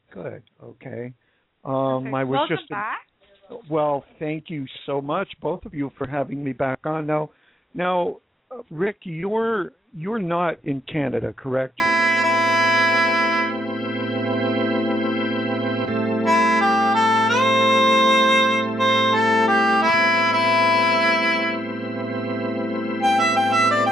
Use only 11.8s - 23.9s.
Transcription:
X:1
M:12/8
L:1/16
Q:3/8=59
K:Am
V:1 name="Harmonica"
E2 E8 z12 z2 | z2 E2 G2 A2 c8- c c2 A2 G2 E- | E2 E8 z8 g e g e d g |]
V:2 name="Tonewheel organ"
[A,,B,CEG]24 | [A,,G,A,CE]24 | [A,,G,B,CE]24 |]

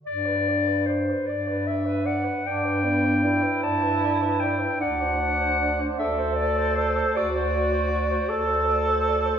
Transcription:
X:1
M:12/8
L:1/16
Q:3/8=51
K:G
V:1 name="Clarinet"
d4 c2 d2 e2 f2 g6 a4 g2 | f6 e2 d2 c2 d8- d2 z2 |]
V:2 name="Alto saxophone"
d B d B d B d B d B d B d B d B d B d B d B d B | d c d c d c d c d c d c d c d c d c d c d c d c |]
V:3 name="Tenor saxophone"
z12 D2 B,2 E8 | D6 A6 F6 A6 |]
V:4 name="Bass clarinet" clef=bass
G,,6 G,,6 G,,6 G,,6 | D,,6 D,,6 D,,6 D,,6 |]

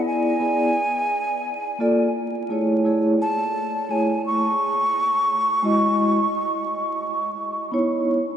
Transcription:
X:1
M:4/4
L:1/8
Q:"Swing 16ths" 1/4=86
K:E
V:1 name="Flute"
g6 z2 | z a2 g c'4- | c'6 z2 |]
V:2 name="Vibraphone"
[B,EG=d] [B,EGd] z3 [^A,^E=Ad] z [=A,=EGc] | [A,EGc] z2 [A,EGc] z4 | [G,EFd] z4 z [B,DEc] z |]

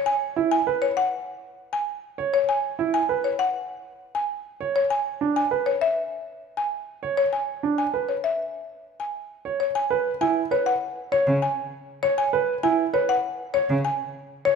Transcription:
X:1
M:4/4
L:1/16
Q:1/4=99
K:Emix
V:1 name="Marimba"
g z2 g z c f z4 g z3 c | g z2 g z c f z4 g z3 c | g z2 g z c e z4 g z3 c | g z2 g z c e z4 g z3 c |
[K:E] g z2 g z c f z2 c z g z3 c | g z2 g z c f z2 c z g z3 c |]
V:2 name="Grand piano"
z2 E z B z8 z c z | z2 E z B z8 z c z | z2 D z B z8 z c z | z2 D z B z8 z c z |
[K:E] z B z E z B z3 c z4 z c | z B z E z B z3 c z4 z c |]
V:3 name="Cello" clef=bass
z16 | z16 | z16 | z16 |
[K:E] z8 z2 C, z4 z | z8 z2 C, z4 z |]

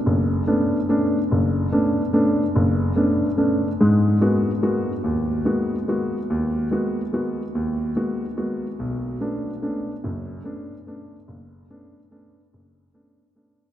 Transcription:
X:1
M:3/4
L:1/8
Q:"Swing" 1/4=144
K:Blyd
V:1 name="Grand piano"
F,,,2 [=A,B,C=D] z [A,B,CD] z | F,,,2 [=A,B,C=D] z [A,B,CD] z | F,,,2 [=A,B,C=D] z [A,B,CD] z | [G,,G,]2 [G,A,B,F] z [G,A,B,F] z |
D,,2 [G,A,B,F] z [G,A,B,F] z | D,,2 [G,A,B,F] z [G,A,B,F] z | D,,2 [G,A,B,F] z [G,A,B,F] z | B,,,2 [=A,B,C=D] z [A,B,CD] z |
[F,,,F,,]2 [=A,B,C=D] z [A,B,CD] z | F,,,2 [=A,B,C=D] z [A,B,CD] z | F,,,2 [=A,B,C=D] z [A,B,CD] z |]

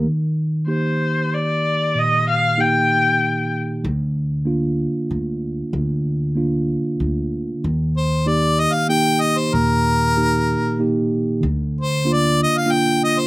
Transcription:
X:1
M:3/4
L:1/16
Q:1/4=95
K:Eb
V:1 name="Harmonica"
z12 | z12 | z12 | z12 |
z2 c2 d2 e f g2 e c | B8 z4 | z2 c2 d2 e f g2 e c |]
V:2 name="Viola"
z4 c4 d4 | e2 f2 g6 z2 | z12 | z12 |
z12 | z12 | z12 |]
V:3 name="Tine electric piano"
E,4 [B,EG]8 | B,,4 [B,EG]8 | D,4 [B,DF]8 | D,4 [B,DF]8 |
E,4 [B,EG]4 [B,EG]4 | B,,4 [B,EG]4 [B,EG]4 | D,4 [B,DF]4 [B,DF]4 |]
V:4 name="Upright bass" clef=bass
z12 | z12 | D,,8 D,,4 | D,,8 D,,4 |
E,,8 z4 | E,,8 z4 | D,,8 z4 |]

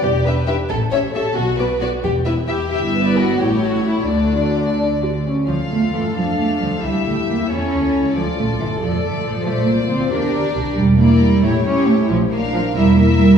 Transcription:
X:1
M:6/8
L:1/16
Q:3/8=90
K:D
V:1 name="Violin section"
z2 e2 e2 z2 e2 e2 | z2 d2 d2 z2 e2 e2 | e3 d3 c6 | d8- d2 z2 |
[K:Dm] f6 f6 | e6 ^c6 | d6 d6 | d6 d6 |
z2 d4 ^c2 c4 | z2 f4 e2 e4 |]
V:2 name="Violin section"
G2 B2 G2 A2 c2 A2 | F2 B2 F2 G2 B2 G2 | G2 B2 F2 G2 F2 E2 | D6 z6 |
[K:Dm] A12 | G6 A6 | A12 | c6 B6 |
z2 B4 G2 G4 | z2 B4 B2 B4 |]
V:3 name="Viola section"
z2 [DB]2 [DB]2 z2 [CG]2 [CG]2 | z2 [B,F]2 [B,F]2 z2 [B,E]2 [B,E]2 | [B,E]6 [A,E]6 | [A,F]6 D2 F2 C2 |
[K:Dm] F6 D6 | E12 | F6 A6 | F6 G6 |
z2 E4 E2 E4 | z2 D4 E2 E4 |]
V:4 name="Cello section" clef=bass
E,,6 A,,6 | B,,6 E,,6 | G,,6 A,,6 | D,8- D,2 z2 |
[K:Dm] F,2 A,2 E,2 F,2 A,2 F,2 | G,2 A,2 B,2 ^C6 | F,2 A,2 E,2 F,2 A,2 F,2 | A,2 B,2 C2 D6 |
G,2 B,2 G,2 A,2 ^C2 A,2 | F,2 B,2 F,2 G,2 B,2 G,2 |]
V:5 name="Double bass section" clef=bass
E,,,6 A,,,6 | B,,,6 E,,,6 | G,,,6 A,,,6 | D,,8- D,,2 z2 |
[K:Dm] D,,2 E,,2 G,,2 F,,2 E,,2 D,,2 | ^C,,2 D,,2 F,,2 E,,2 D,,2 C,,2 | D,,2 B,,,2 G,,,2 F,,,2 G,,,2 A,,,2 | B,,,2 C,,2 D,,2 E,,2 D,,2 C,,2 |
E,,,6 A,,,6 | B,,,6 E,,,6 |]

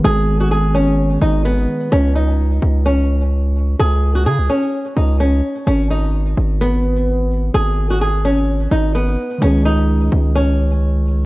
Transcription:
X:1
M:4/4
L:1/16
Q:1/4=128
K:G#phr
V:1 name="Nylon-string guitar"
G3 F G2 C4 D2 B,4 | C2 D6 C8 | G3 F G2 C4 D2 C4 | C2 D6 B,8 |
G3 F G2 C4 D2 B,4 | C2 D6 C8 |]
V:2 name="Tine electric piano"
[D,G,B,G]16 | z16 | z16 | z16 |
z16 | [D,G,CG]16 |]
V:3 name="808-style bass" clef=bass
G,,,8- G,,,2 G,,,4 z2 | C,,6 C,,8- C,,2 | C,,4 C, C,, z4 C,,4 z2 | G,,,6 G,,,8- G,,,2 |
G,,,8- G,,,2 G,,,4 z2 | C,,6 C,,8- C,,2 |]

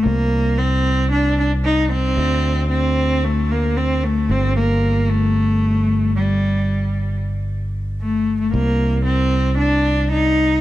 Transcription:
X:1
M:4/4
L:1/16
Q:1/4=113
K:Cdor
V:1 name="Cello"
B,4 C4 D2 D2 E2 C2- | C4 C4 A,2 B,2 C2 A,2 | C2 B,4 A,8 G,2- | G,6 z6 A,3 A, |
B,4 C4 D4 E4 |]
V:2 name="Fingered electric bass" clef=bass
C,,16 | D,,16 | G,,,16- | G,,,16 |
C,,16 |]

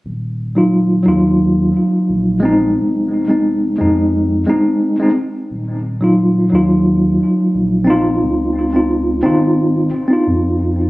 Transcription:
X:1
M:4/4
L:1/16
Q:"Swing 16ths" 1/4=88
K:Ebdor
V:1 name="Tine electric piano"
z3 [G,EF]3 [G,EF]8 [A,CE]2- | [A,CE]3 [A,CE]3 [A,CE]4 [A,CE]3 [A,CE] z2 | z3 [G,EF]3 [G,EF]8 [CEF]2- | [CEF]3 [CEF]3 [CEF]4 z [CEF]4- [CEF] |]
V:2 name="Sub bass" clef=bass
E,,,6 E,,4 z2 B,,,4 | F,,,6 F,,4 z6 | E,,,6 E,,4 z2 B,,,4 | D,,6 A,,,4 z2 F,,4 |]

